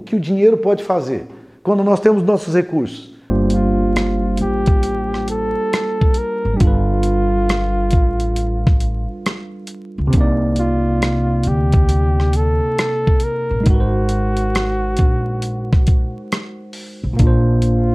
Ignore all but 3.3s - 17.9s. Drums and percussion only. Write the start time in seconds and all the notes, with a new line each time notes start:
3.50 closed hi-hat
3.96 cross-stick, closed hi-hat
4.37 closed hi-hat
4.66 kick, closed hi-hat
4.83 closed hi-hat
5.14 cross-stick
5.28 closed hi-hat
5.73 cross-stick, closed hi-hat
6.01 kick
6.14 closed hi-hat
6.60 kick, closed hi-hat
7.03 closed hi-hat
7.49 cross-stick, closed hi-hat
7.91 kick, closed hi-hat
8.20 closed hi-hat
8.36 closed hi-hat
8.67 kick, cross-stick
8.80 closed hi-hat
9.26 cross-stick, closed hi-hat
9.67 closed hi-hat
10.13 kick, closed hi-hat
10.56 closed hi-hat
11.02 cross-stick, closed hi-hat
11.43 closed hi-hat
11.72 kick, closed hi-hat
11.89 closed hi-hat
12.20 cross-stick
12.33 closed hi-hat
12.78 cross-stick, closed hi-hat
13.07 kick
13.20 closed hi-hat
13.66 kick, closed hi-hat
14.09 closed hi-hat
14.37 closed hi-hat
14.55 cross-stick, closed hi-hat
14.97 kick, closed hi-hat
15.42 closed hi-hat
15.73 kick, cross-stick
15.87 kick, closed hi-hat
16.32 cross-stick, closed hi-hat
16.73 open hi-hat
17.19 kick, closed hi-hat
17.62 closed hi-hat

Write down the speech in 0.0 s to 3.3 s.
que o dinheiro pode fazer quando nós temos nossos recursos